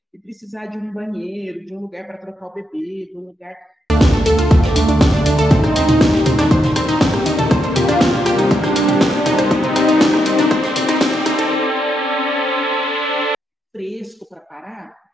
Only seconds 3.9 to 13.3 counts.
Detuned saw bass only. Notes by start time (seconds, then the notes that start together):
4.01 D2
4.26 D2
4.39 D2
4.51 D2
4.76 D2
4.89 D2
5.01 D2
5.26 D2
5.39 D2
5.51 D#2
5.76 D#2
5.89 D#2
6.01 D#2
6.26 D#2
6.39 D#2
6.51 D#2
6.76 D#2
6.88 D#1
7.01 D#2
7.26 D#2
7.38 D#2
7.51 D#2
7.76 D#2
7.89 D#2
8.01 D#2
8.26 D#2
8.39 D#2
8.51 D#2
8.76 D#2
8.88 D#1
9.01 D#2
9.26 D#2
9.39 D#2
9.51 D#2
9.76 D#2
9.89 D#2
10.01 D#2
10.26 D#2
10.39 D#2
10.51 D#2
10.76 D#2
10.89 D#1
11.01 D#2
11.26 D#2
11.39 D#2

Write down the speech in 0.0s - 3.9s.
e precisar de um banheiro, de um lugar para trocar o bebê, de um lugar